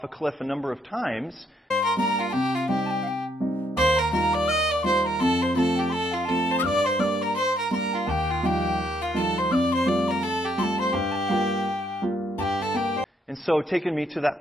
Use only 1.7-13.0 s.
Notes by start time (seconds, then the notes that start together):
Already playing: G2 C5 C6
1.84 A#4
1.97 G3 A#3 D4 A#4 A#5
2.19 F4 F5
2.30 C3 G4 G5 A5
2.55 F4 F5
2.69 G3 C4 D#4 G4 G5
2.86 A5
2.91 G5
3.03 F5
3.08 G5
3.40 G3 C4 D#4
3.76 D#2 C5 D6
3.81 C6
3.96 A#4 A#5
4.12 G3 D#4 F4 A#4 A#5
4.33 D5 D6
4.48 D#5 D#6 F6
4.70 D5 D6
4.83 G3 D#4 F4 C5 C6
5.00 C5
5.05 A#4 A#5
5.19 F2 A4 A5 C6
5.42 C5 C6
5.55 F3 A3 C4 A4 A5 C6
5.76 G4 G5
5.90 A4 C6
5.94 A5
6.12 F4 F5
6.25 F3 A3 C4 A4 A5
6.51 C5
6.59 G2 D#6 F6
6.65 D5 D6
6.84 C5 C6
6.99 G3 A#3 D4 D5 F6
7.04 D6
7.22 A#4 A#5
7.35 C5 C6
7.58 A#4 A#5
7.71 G3 A#3 D4 A#4 C6
7.75 A#5
7.94 F4 F5
8.07 D#2 G4 A5
8.11 G5
8.31 F4
8.43 F3 G3 D#4 G4 G5
9.02 F4 F5
9.14 F3 G3 D#4 A4 A5
9.38 C5 C6
9.51 F2 D5 D6 F6
9.72 C5 C6
9.86 G3 A3 F4 D5 D6
10.08 A#4 A#5
10.22 A4 A5
10.45 G4
10.58 G3 A3 F4 A4 C6
10.64 A5
10.80 C5 C6
10.94 G2 G4 G5
11.12 G5 A5
11.29 G3 A#3 F4 F5 G5
12.02 G3 A#3 F4
12.38 G2 G4 A5
12.43 G5
12.60 D3 A4 A5
12.74 A#3 G4 G5
12.96 D4 C5